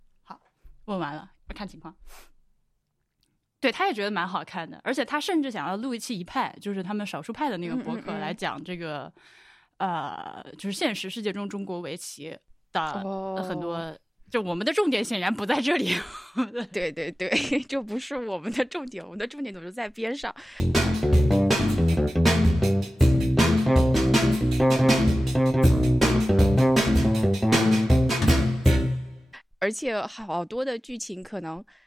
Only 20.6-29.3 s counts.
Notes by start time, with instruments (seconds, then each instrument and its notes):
Already playing: fretless electric bass F1
20.75 fretless electric bass F1, snare, closed hi-hat
20.94 closed hi-hat
21.03 fretless electric bass D2
21.13 kick, closed hi-hat
21.31 fretless electric bass G2, closed hi-hat, shaker
21.50 snare, closed hi-hat
21.59 fretless electric bass G1
21.68 closed hi-hat, shaker
21.78 fretless electric bass E2
21.88 closed hi-hat
21.97 fretless electric bass D2
22.07 closed hi-hat
22.15 fretless electric bass E2
22.25 snare, closed hi-hat
22.44 kick, closed hi-hat, shaker
22.62 fretless electric bass G2, closed hi-hat
22.82 closed hi-hat
23.00 fretless electric bass C2, kick, closed hi-hat, shaker
23.20 closed hi-hat
23.37 fretless electric bass E2, snare, closed hi-hat
23.57 closed hi-hat
23.66 fretless electric bass C3
23.76 kick, closed hi-hat
23.94 fretless electric bass C2, snare, closed hi-hat, shaker
24.14 snare, closed hi-hat
24.22 fretless electric bass C2
24.32 closed hi-hat, shaker
24.41 fretless electric bass B1
24.51 closed hi-hat
24.60 fretless electric bass C3
24.70 snare, closed hi-hat
24.79 fretless electric bass C3
24.89 snare, closed hi-hat
24.98 fretless electric bass C2
25.07 kick, closed hi-hat, shaker
25.27 closed hi-hat
25.35 fretless electric bass C3
25.45 closed hi-hat
25.54 fretless electric bass C3
25.63 fretless electric bass B1, kick, closed hi-hat, shaker
25.83 closed hi-hat
26.01 fretless electric bass B1, snare, closed hi-hat
26.20 closed hi-hat
26.29 fretless electric bass G2
26.39 kick, closed hi-hat
26.57 fretless electric bass C3, closed hi-hat, shaker
26.76 snare, closed hi-hat
26.86 fretless electric bass C2
26.95 kick, snare, closed hi-hat, shaker
27.05 fretless electric bass A2
27.14 closed hi-hat
27.23 fretless electric bass G2
27.33 closed hi-hat
27.42 fretless electric bass A2
27.52 snare, closed hi-hat
27.71 snare, closed hi-hat
27.90 fretless electric bass C3, kick, closed hi-hat
28.09 snare, shaker
28.22 floor tom
28.28 fretless electric bass C2, kick, snare, shaker
28.66 fretless electric bass C2, kick, crash, shaker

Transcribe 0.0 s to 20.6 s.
好，问完了，看情况。对，他也觉得蛮好看的，而且他甚至想要录一期一派，就是他们少数派的那个博客来讲这个，呃，就是现实世界中中国围棋的很多。就我们的重点显然不在这里。对 对对，就不是我们的重点，我们的重点总是在边上，